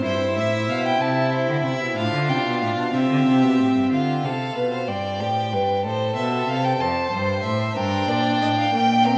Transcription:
0.03 cello G2, viola E4, violin C5 E5
0.36 cello A2, violin E5
0.68 cello B2, violin F5
0.86 violin G5
1.00 cello C3, violin E4 A5
1.33 violin C5
1.49 cello D3
1.64 cello C3, violin E5
1.80 cello B2
1.96 cello A2, viola D4, violin F4 F5
2.13 cello D3
2.29 cello C3, violin G5
2.45 cello B2
2.62 cello A2, violin F5
2.77 cello B2
2.93 cello C3, viola C4, violin G4 E5
3.10 cello D3
3.27 cello C3
3.42 cello B2
3.59 cello A2
3.76 cello G2
3.92 cello D3, violin F4 F5
4.23 cello C3, violin A4
4.55 cello B2, violin B4
4.71 violin C5
4.88 cello G2, violin D5 G5
5.20 cello A2, violin G4
5.52 cello G2, violin B4
5.85 cello A2, violin A4 C5
6.16 cello B2, violin E5
6.49 cello C3, violin F5
6.65 violin G5
6.81 cello F2, violin C5 A5
7.12 cello G2, violin C5
7.44 cello A2, violin E5
7.76 cello G2, viola D4, violin A#4 G5
8.08 cello A#2, violin D5
8.41 cello A2, violin D#5
8.58 violin F5
8.74 cello A#2, viola A#3, violin G5
9.06 viola C4, violin A#4

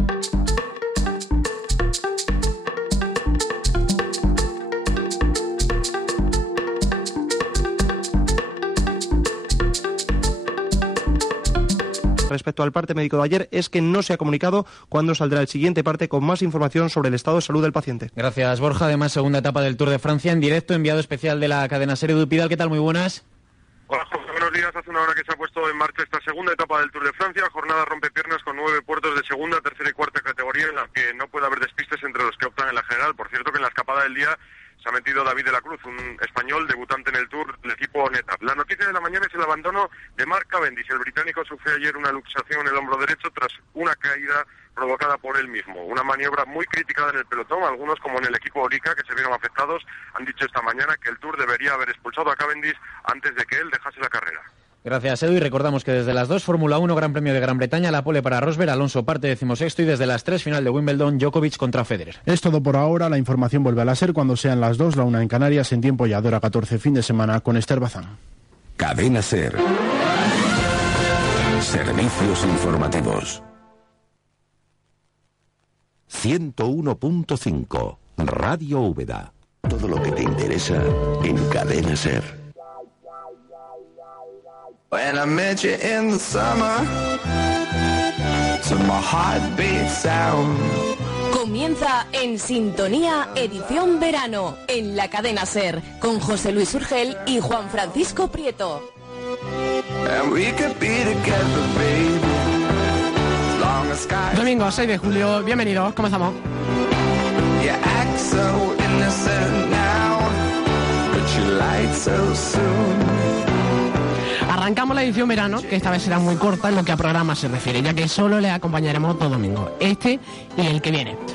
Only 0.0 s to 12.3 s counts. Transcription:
0.09 ambient pad F4, synth arpeggio sound G4, cross-stick
0.23 shaker
0.33 sub bass G1, high conga, low conga
0.48 sub bass G1, synth arpeggio sound A4, shaker
0.54 ambient pad G5, cross-stick
0.79 ambient pad A#4, synth arpeggio sound A#4
0.97 sub bass G1, cross-stick, high conga, low conga, shaker
1.06 synth arpeggio sound G4
1.21 shaker
1.31 sub bass A1, high conga
1.45 synth arpeggio sound A4, cross-stick, shaker
1.70 sub bass F1, shaker
1.79 sub bass D1, synth arpeggio sound F4, cross-stick
1.94 shaker
2.04 synth arpeggio sound G4
2.19 shaker
2.28 sub bass G1, cross-stick, high conga, low conga
2.43 sub bass G1, synth arpeggio sound A4, shaker
2.67 cross-stick
2.77 synth arpeggio sound A#4
2.92 sub bass G1, low conga, shaker
3.01 synth arpeggio sound G4
3.16 cross-stick, shaker
3.26 sub bass A1, high conga
3.40 synth arpeggio sound A4, shaker
3.50 cross-stick
3.65 sub bass F1, shaker
3.75 sub bass D1, synth arpeggio sound F4
3.89 low conga, shaker
3.99 synth arpeggio sound G4, cross-stick
4.14 shaker
4.23 sub bass G1, high conga, low conga
4.38 sub bass G1, synth arpeggio sound A4, cross-stick, shaker
4.72 synth arpeggio sound A#4
4.87 sub bass G1, cross-stick, high conga, low conga, shaker
4.97 synth arpeggio sound G4
5.11 shaker
5.21 sub bass A1, cross-stick, high conga
5.36 synth arpeggio sound A4, shaker
5.60 sub bass F1, shaker
5.70 sub bass D1, synth arpeggio sound F4, cross-stick
5.84 shaker
5.94 synth arpeggio sound G4
6.09 cross-stick, shaker
6.18 sub bass G1, high conga, low conga
6.33 sub bass G1, synth arpeggio sound A4, shaker
6.58 cross-stick
6.67 synth arpeggio sound A#4
6.82 sub bass G1, low conga, shaker
6.92 synth arpeggio sound G4, cross-stick
7.06 shaker
7.16 high conga
7.31 synth arpeggio sound A#4, shaker
7.41 cross-stick
7.55 sub bass G1, synth arpeggio sound G4, shaker
7.65 synth arpeggio sound G4
7.79 sub bass G1, synth arpeggio sound G4, cross-stick, low conga, shaker
7.89 synth arpeggio sound G4, cross-stick
8.04 shaker
8.14 sub bass G1, high conga, low conga
8.28 sub bass G1, synth arpeggio sound A4, shaker
8.34 ambient pad D5, cross-stick
8.62 synth arpeggio sound G4
8.77 sub bass G1, cross-stick, high conga, low conga, shaker
8.87 synth arpeggio sound G4
9.01 shaker
9.11 sub bass A1, high conga
9.26 synth arpeggio sound A4, cross-stick, shaker
9.50 sub bass F1, shaker
9.60 sub bass D1, synth arpeggio sound F4, cross-stick
9.75 shaker
9.84 synth arpeggio sound G4
9.99 shaker
10.09 sub bass G1, cross-stick, high conga, low conga
10.23 sub bass G1, synth arpeggio sound A4, shaker
10.48 cross-stick
10.58 synth arpeggio sound G4
10.72 sub bass G1, low conga, shaker
10.82 synth arpeggio sound G4
10.97 cross-stick, shaker
11.06 sub bass A1, high conga
11.21 synth arpeggio sound A4, shaker
11.31 cross-stick
11.45 sub bass F1, shaker
11.55 sub bass D1, synth arpeggio sound F4
11.70 low conga, shaker
11.79 synth arpeggio sound G4, cross-stick
11.94 shaker
12.04 sub bass G1, high conga, low conga
12.18 sub bass G1, synth arpeggio sound A4, cross-stick, shaker

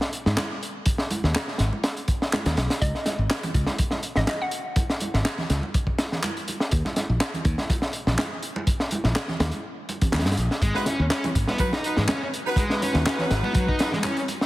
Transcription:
0.01 snare
0.13 closed hi-hat
0.26 fingered electric bass G#2, snare
0.37 snare, clap, closed hi-hat, high conga
0.63 closed hi-hat
0.86 kick, closed hi-hat
0.98 snare
1.10 closed hi-hat, high conga
1.24 fingered electric bass D#2, snare
1.35 snare, clap, closed hi-hat
1.48 snare
1.58 fingered electric bass G#1, snare, closed hi-hat
1.73 high conga
1.84 snare, closed hi-hat
1.97 closed hi-hat
2.08 kick, closed hi-hat
2.22 snare
2.33 snare, clap, closed hi-hat, high conga
2.46 fingered electric bass D#2, snare, closed hi-hat
2.57 fingered electric bass B1, snare, closed hi-hat
2.70 snare, closed hi-hat
2.81 fingered electric bass C#2, synth pluck D#5, kick, closed hi-hat
2.95 snare
3.06 snare, closed hi-hat, muted conga, high conga
3.19 fingered electric bass G#1
3.30 snare, clap, closed hi-hat
3.43 closed hi-hat, muted conga, low conga
3.54 fingered electric bass C#2, kick, closed hi-hat
3.66 snare, high conga
3.78 kick, closed hi-hat
3.91 snare, muted conga
4.03 closed hi-hat
4.16 fingered electric bass G#1, synth pluck D#5, snare, low conga
4.27 synth pluck D#5, snare, clap, closed hi-hat, muted conga, high conga
4.42 synth pluck F#5
4.51 closed hi-hat
4.76 kick, closed hi-hat, muted conga
4.90 snare
5.00 closed hi-hat, high conga
5.14 fingered electric bass G#1, snare, muted conga
5.25 snare, clap, closed hi-hat
5.38 snare, low conga
5.50 fingered electric bass C#2, snare, closed hi-hat
5.62 muted conga, high conga
5.74 kick, closed hi-hat
5.87 kick
5.98 snare, closed hi-hat, muted conga
6.12 snare, low conga
6.23 clap, closed hi-hat, high conga
6.37 closed hi-hat
6.48 closed hi-hat, muted conga
6.60 snare
6.71 fingered electric bass D#2, kick, closed hi-hat
6.85 snare, muted conga
6.96 snare, closed hi-hat, high conga
7.10 fingered electric bass A#1
7.20 snare, clap, closed hi-hat
7.34 closed hi-hat, muted conga, low conga
7.45 fingered electric bass D#2, kick, closed hi-hat
7.58 snare, high conga
7.70 kick, closed hi-hat, muted conga
7.82 snare
7.93 closed hi-hat
8.07 fingered electric bass A#1, snare, low conga
8.18 snare, clap, closed hi-hat, muted conga, high conga
8.43 closed hi-hat
8.56 muted conga
8.67 kick, closed hi-hat
8.80 snare
8.91 closed hi-hat, high conga
9.04 fingered electric bass A#1, snare, muted conga
9.16 snare, clap, closed hi-hat
9.28 snare, low conga
9.40 fingered electric bass D#2, snare, closed hi-hat, muted conga
9.52 closed hi-hat, high conga
9.89 closed hi-hat, muted conga
10.01 muted fingered electric bass stroke, kick, closed hi-hat, low conga
10.12 fingered electric bass D#2, snare, clap, closed hi-hat, high conga
10.19 snare, closed hi-hat
10.26 fingered electric bass G2, snare, closed hi-hat, muted conga
10.32 snare, closed hi-hat
10.37 fingered electric bass A#1, closed hi-hat
10.51 snare
10.62 fingered electric bass G#1, distorted electric guitar G#3, kick, closed hi-hat
10.75 horn section D#4 F#4 B4, snare
10.86 distorted electric guitar C#4, snare, closed hi-hat, muted conga, high conga
11.00 fingered electric bass D#2
11.10 distorted electric guitar C#4, snare, clap, closed hi-hat
11.24 closed hi-hat, muted conga, low conga
11.35 fingered electric bass G#1, kick, closed hi-hat
11.47 distorted electric guitar B3, snare, high conga
11.58 distorted electric guitar F#3, horn section D#4 F#4 B4, kick, closed hi-hat
11.73 distorted electric guitar D#4, snare, muted conga
11.84 horn section D#4 F#4 B4, closed hi-hat
11.97 fingered electric bass G#2, distorted electric guitar G#3, snare, low conga
12.08 distorted electric guitar C#4, snare, clap, closed hi-hat, muted conga, high conga
12.34 closed hi-hat
12.46 horn section D#4 F#4 B4
12.56 distorted electric guitar G#3, kick, closed hi-hat, muted conga
12.70 horn section D#4 F#4 B4, snare
12.82 distorted electric guitar C#4, closed hi-hat, high conga
12.94 fingered electric bass D#2, snare, muted conga
13.06 distorted electric guitar C#4, snare, clap, closed hi-hat
13.18 snare, low conga
13.31 fingered electric bass G#1, snare, closed hi-hat
13.44 distorted electric guitar B3, muted conga, high conga
13.55 distorted electric guitar F#3, kick, closed hi-hat
13.68 distorted electric guitar D#4, kick
13.79 horn section D#4 F#4 B4, snare, closed hi-hat, muted conga
13.92 distorted electric guitar G#3, snare, low conga
14.03 distorted electric guitar C#4, clap, closed hi-hat, high conga
14.17 closed hi-hat
14.28 closed hi-hat, muted conga
14.41 snare

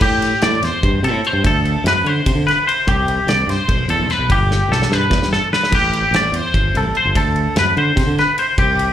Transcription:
0.01 fingered electric bass A2, clean electric guitar G4, kick, crash
0.22 snare, ride
0.42 fingered electric bass A2, clean electric guitar D5, snare, ride
0.62 fingered electric bass E2, clean electric guitar C5, snare, ride
0.83 fingered electric bass G2, kick, ride
1.03 fingered electric bass C3, clean electric guitar A4, ride
1.12 fingered electric bass A2
1.24 clean electric guitar C5, ride
1.33 fingered electric bass G2
1.44 fingered electric bass D2, clean electric guitar A4, kick, ride
1.65 ride
1.84 fingered electric bass F#2, clean electric guitar B4, snare, ride
2.04 fingered electric bass D3, clean electric guitar C5, ride
2.26 fingered electric bass C3, kick, ride
2.35 fingered electric bass D3
2.47 clean electric guitar B4, snare, ride
2.67 clean electric guitar C5, ride
2.87 fingered electric bass C2, clean electric guitar G4, kick, ride
3.08 ride
3.27 fingered electric bass C2, clean electric guitar D5, snare, ride
3.47 fingered electric bass G2, clean electric guitar C5, snare, ride
3.68 fingered electric bass B1, kick, ride
3.88 fingered electric bass E2, clean electric guitar A4, ride
4.00 fingered electric bass C2
4.10 clean electric guitar B4, snare, ride
4.19 fingered electric bass B1
4.29 fingered electric bass G1, clean electric guitar G4, kick, ride
4.51 snare
4.69 fingered electric bass B1, clean electric guitar A4, snare
4.82 snare
4.90 fingered electric bass G2, clean electric guitar B4, snare
5.10 fingered electric bass E2, kick, snare
5.19 fingered electric bass G2, snare
5.33 clean electric guitar A4, snare
5.53 clean electric guitar B4, snare
5.63 snare
5.72 fingered electric bass A1, clean electric guitar G4, kick, crash, ride
5.93 ride
6.11 fingered electric bass A1, snare, ride
6.16 clean electric guitar D5
6.32 fingered electric bass E2, clean electric guitar C5, ride
6.54 fingered electric bass G1, kick, ride
6.74 fingered electric bass C2, clean electric guitar A4, ride
6.85 fingered electric bass A1
6.95 clean electric guitar C5, ride
7.05 fingered electric bass G1
7.15 fingered electric bass D2, clean electric guitar A4, kick, ride
7.36 ride
7.56 fingered electric bass F#2, clean electric guitar B4, snare, ride
7.77 fingered electric bass D3, clean electric guitar C5, ride
7.96 fingered electric bass C3, kick, snare, ride
8.07 fingered electric bass D3
8.18 clean electric guitar B4, snare, ride
8.38 clean electric guitar C5, ride
8.58 fingered electric bass C2, clean electric guitar G4, kick, ride
8.79 ride

